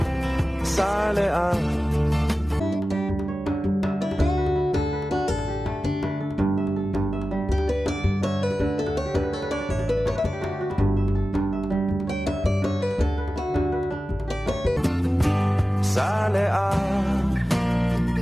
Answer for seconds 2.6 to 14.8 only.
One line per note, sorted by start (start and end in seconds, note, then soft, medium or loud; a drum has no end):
2.60 2.97 G2 medium
2.60 4.24 G2 medium
2.60 3.61 A3 medium
2.60 2.73 E4 medium
2.60 3.68 A4 medium
2.60 2.85 B4 soft
2.60 3.20 E5 medium
2.72 2.77 D4 medium
2.72 djembe slap soft
2.82 djembe slap medium
2.90 3.50 G3 medium
2.90 3.07 G4 medium
2.90 djembe tone medium
3.08 3.52 D2 medium
3.08 djembe bass medium
3.19 djembe slap soft
3.19 djembe tone medium
3.28 3.89 C#5 medium
3.46 3.82 D3 medium
3.46 djembe slap medium
3.46 djembe tone medium
3.64 4.07 G3 medium
3.64 djembe bass medium
3.83 4.18 D3 medium
3.83 4.86 E5 medium
3.83 djembe slap medium
3.83 djembe tone medium
4.01 4.18 E4 medium
4.01 5.11 D5 medium
4.11 djembe slap medium
4.11 djembe tone medium
4.18 4.62 D2 loud
4.18 4.72 D3 medium
4.18 4.70 F#4 loud
4.18 djembe bass medium
4.37 4.92 B4 medium
4.46 djembe slap medium
4.46 djembe tone medium
4.56 6.12 E4 medium
4.65 djembe slap soft
4.73 5.17 D2 medium
4.73 6.44 D3 medium
4.73 5.10 A4 medium
4.73 djembe slap medium
4.73 djembe tone medium
4.73 djembe bass medium
4.93 6.02 B4 medium
4.93 djembe slap soft
5.02 djembe slap medium
5.11 6.79 D4 medium
5.11 5.28 F#4 medium
5.11 djembe tone medium
5.28 5.72 A1 medium
5.28 5.85 A4 medium
5.28 djembe bass medium
5.38 djembe slap medium
5.38 djembe tone medium
5.48 6.89 G4 medium
5.66 6.02 A3 medium
5.66 djembe slap medium
5.66 djembe tone medium
5.84 6.27 D3 loud
5.84 6.18 D4 medium
5.84 djembe bass medium
6.03 8.02 A3 medium
6.03 7.26 B4 medium
6.03 djembe slap medium
6.03 djembe tone medium
6.20 6.76 A4 medium
6.30 djembe slap soft
6.30 djembe tone soft
6.38 6.82 G1 loud
6.38 6.93 G2 medium
6.38 djembe bass medium
6.57 7.12 E5 medium
6.67 djembe slap soft
6.67 djembe tone soft
6.76 8.08 A4 medium
6.85 djembe slap soft
6.93 7.37 G1 medium
6.93 8.64 G2 medium
6.93 djembe slap medium
6.93 djembe tone medium
6.93 djembe bass medium
7.13 8.16 E5 medium
7.13 djembe slap soft
7.21 djembe slap medium
7.31 7.91 G3 medium
7.48 7.92 D2 medium
7.48 7.67 G4 medium
7.48 djembe bass medium
7.58 djembe slap medium
7.58 djembe tone medium
7.68 7.87 B4 medium
7.68 8.41 D5 medium
7.86 8.21 D3 medium
7.86 8.21 D5 loud
7.86 djembe slap medium
7.86 djembe tone medium
8.04 8.47 G2 loud
8.04 djembe bass medium
8.22 8.59 D3 medium
8.22 8.43 C#5 loud
8.22 8.77 E5 medium
8.22 djembe tone medium
8.42 8.78 B4 loud
8.42 9.39 D5 medium
8.51 djembe slap soft
8.51 djembe tone medium
8.59 9.03 D2 loud
8.59 9.13 D3 medium
8.59 djembe bass medium
8.78 8.97 A4 medium
8.78 9.69 E5 medium
8.86 9.12 F#5 medium
8.86 djembe slap medium
8.86 djembe tone medium
8.95 9.14 C#5 medium
8.95 9.89 G5 medium
8.95 djembe slap soft
9.06 10.32 G4 medium
9.14 9.57 D2 medium
9.14 10.84 D3 medium
9.14 10.24 A4 medium
9.14 9.33 B4 medium
9.14 djembe slap medium
9.14 djembe tone medium
9.14 djembe bass medium
9.23 9.42 B4 medium
9.23 djembe slap soft
9.33 9.52 A4 medium
9.33 9.51 C#5 medium
9.42 10.15 B4 medium
9.42 djembe slap medium
9.51 10.12 D4 medium
9.51 9.85 C#5 medium
9.51 9.70 D5 medium
9.51 djembe slap soft
9.60 9.79 D5 medium
9.69 10.12 A1 medium
9.69 9.88 C#5 medium
9.69 9.87 E5 medium
9.69 djembe slap soft
9.69 djembe bass medium
9.79 9.96 D5 medium
9.79 djembe slap medium
9.79 djembe tone medium
9.88 10.07 B4 medium
9.88 10.91 E5 medium
9.97 11.08 D5 medium
10.05 10.41 A3 medium
10.05 11.20 C#5 medium
10.05 10.18 C#5 medium
10.05 djembe slap medium
10.05 djembe tone medium
10.15 11.38 B4 medium
10.15 10.25 E5 medium
10.15 djembe slap soft
10.24 10.67 D3 medium
10.24 11.15 A4 medium
10.24 10.76 D5 medium
10.24 djembe slap soft
10.24 djembe bass medium
10.33 10.51 G4 medium
10.41 12.41 A3 medium
10.41 10.60 F#4 medium
10.41 djembe slap medium
10.41 djembe tone medium
10.51 11.92 G4 medium
10.61 10.85 F#4 medium
10.61 djembe slap soft
10.70 12.27 E4 medium
10.70 djembe slap soft
10.70 djembe tone soft
10.78 11.22 G1 loud
10.78 11.33 G2 medium
10.78 djembe bass medium
10.97 11.52 E5 medium
11.08 djembe slap soft
11.08 djembe tone soft
11.15 12.47 A4 medium
11.26 djembe slap soft
11.33 11.77 G1 medium
11.33 13.04 G2 medium
11.33 djembe slap medium
11.33 djembe tone medium
11.33 djembe bass medium
11.53 12.56 E5 medium
11.53 djembe slap soft
11.63 djembe slap soft
11.70 12.31 G3 medium
11.70 djembe tone medium
11.88 12.32 D2 medium
11.88 djembe bass medium
12.00 djembe slap soft
12.00 djembe tone soft
12.07 12.68 C#5 medium
12.07 12.26 G5 medium
12.26 12.61 D3 medium
12.26 12.45 E5 loud
12.26 djembe slap medium
12.26 djembe tone medium
12.44 12.87 G2 loud
12.44 12.62 D5 medium
12.44 djembe bass medium
12.62 12.98 D3 medium
12.62 12.82 C#5 medium
12.62 djembe slap medium
12.62 djembe tone medium
12.80 13.00 B4 medium
12.80 13.91 D5 medium
12.91 djembe slap soft
12.98 13.42 D2 loud
12.98 13.53 D3 medium
12.98 13.34 A4 medium
12.98 djembe bass medium
13.18 13.72 B4 medium
13.28 djembe slap soft
13.28 djembe tone soft
13.36 14.77 E4 medium
13.36 13.88 F#4 medium
13.46 djembe slap soft
13.54 13.97 D2 medium
13.54 14.77 D3 medium
13.54 djembe slap medium
13.54 djembe tone medium
13.54 djembe bass medium
13.72 14.77 B4 medium
13.72 djembe slap soft
13.83 djembe slap soft
13.90 14.77 D4 medium
13.90 djembe tone medium
14.09 14.52 A1 medium
14.09 djembe bass medium
14.20 djembe slap soft
14.20 djembe tone soft
14.28 14.77 G4 medium
14.28 14.46 D5 medium
14.46 14.77 A3 medium
14.46 14.66 C#5 loud
14.46 djembe slap medium
14.46 djembe tone medium
14.64 14.77 D3 medium
14.64 14.77 B4 medium
14.64 djembe bass medium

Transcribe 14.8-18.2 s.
סע לאט,